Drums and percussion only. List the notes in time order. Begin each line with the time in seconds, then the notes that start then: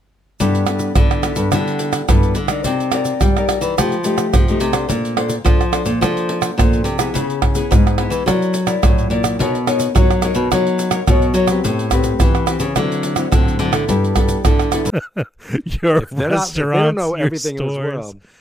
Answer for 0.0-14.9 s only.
0.40 pandeiro, shaker, surdo
0.55 pandeiro, shaker
0.67 pandeiro, tamborim, shaker
0.79 pandeiro, shaker
0.95 pandeiro, tamborim, shaker, surdo
1.11 pandeiro, tamborim, shaker
1.23 pandeiro, tamborim, shaker
1.36 pandeiro, shaker
1.52 pandeiro, tamborim, shaker, surdo
1.67 pandeiro, shaker
1.79 pandeiro, shaker
1.93 pandeiro, tamborim, shaker
2.09 pandeiro, tamborim, shaker, surdo
2.23 pandeiro, shaker
2.35 pandeiro, shaker
2.48 pandeiro, tamborim, shaker
2.64 pandeiro, shaker, surdo
2.80 pandeiro, shaker
2.92 pandeiro, tamborim, shaker
3.05 pandeiro, shaker
3.21 pandeiro, tamborim, shaker, surdo
3.37 pandeiro, tamborim, shaker
3.49 pandeiro, tamborim, shaker
3.62 pandeiro, shaker
3.78 pandeiro, tamborim, shaker, surdo
3.92 pandeiro, shaker
4.04 pandeiro, shaker
4.18 pandeiro, tamborim, shaker
4.34 pandeiro, tamborim, shaker, surdo
4.48 pandeiro, shaker
4.61 pandeiro, shaker
4.73 pandeiro, tamborim, shaker
4.89 pandeiro, shaker, surdo
5.05 pandeiro, shaker
5.17 pandeiro, tamborim
5.29 pandeiro, shaker
5.46 pandeiro, tamborim, shaker, surdo
5.61 pandeiro, tamborim, shaker
5.73 pandeiro, tamborim, shaker
5.86 pandeiro, shaker
6.02 pandeiro, tamborim, shaker, surdo
6.17 pandeiro, shaker
6.29 pandeiro
6.42 pandeiro, tamborim, shaker
6.59 pandeiro, tamborim, shaker, surdo
6.73 pandeiro, shaker
6.85 pandeiro, shaker
6.99 pandeiro, tamborim, shaker
7.15 pandeiro, shaker, surdo
7.30 pandeiro, shaker
7.42 pandeiro, tamborim, surdo
7.55 pandeiro, shaker
7.72 pandeiro, tamborim, shaker, surdo
7.87 pandeiro, tamborim, shaker
7.98 pandeiro, tamborim
8.12 pandeiro, shaker
8.28 pandeiro, tamborim, shaker, surdo
8.42 pandeiro, shaker
8.54 pandeiro, shaker
8.67 pandeiro, tamborim, shaker
8.83 pandeiro, tamborim, shaker, surdo
8.98 pandeiro, shaker
9.11 pandeiro
9.24 pandeiro, tamborim, shaker
9.40 pandeiro, shaker, surdo
9.55 pandeiro, shaker
9.67 pandeiro, tamborim, shaker
9.80 pandeiro, shaker
9.96 pandeiro, tamborim, shaker, surdo
10.11 pandeiro, tamborim, shaker
10.22 pandeiro, tamborim, shaker
10.35 pandeiro, shaker
10.52 pandeiro, tamborim, shaker, surdo
10.67 pandeiro, shaker
10.79 pandeiro, shaker
10.91 pandeiro, tamborim, shaker
11.07 pandeiro, tamborim, shaker, surdo
11.22 pandeiro, shaker
11.34 pandeiro, shaker
11.47 pandeiro, tamborim, shaker
11.64 pandeiro, shaker, surdo
11.79 pandeiro, shaker
11.91 pandeiro, tamborim, shaker, surdo
12.04 pandeiro, shaker
12.20 pandeiro, tamborim, shaker, surdo
12.35 pandeiro, tamborim, shaker
12.47 pandeiro, tamborim, shaker
12.60 pandeiro, shaker
12.76 pandeiro, tamborim, shaker, surdo
12.92 pandeiro, shaker
13.03 pandeiro, shaker
13.16 pandeiro, tamborim, shaker
13.32 pandeiro, tamborim, shaker, surdo
13.48 pandeiro, shaker
13.59 pandeiro
13.73 pandeiro, tamborim, shaker
13.89 pandeiro, shaker, surdo
14.04 pandeiro, shaker
14.16 pandeiro, tamborim, shaker, surdo
14.29 pandeiro, shaker
14.45 pandeiro, tamborim, shaker, surdo
14.59 pandeiro, tamborim, shaker
14.72 pandeiro, tamborim, shaker
14.86 pandeiro, shaker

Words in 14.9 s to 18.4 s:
your If they're not, if they don't restaurants, know your everything in this stores, world,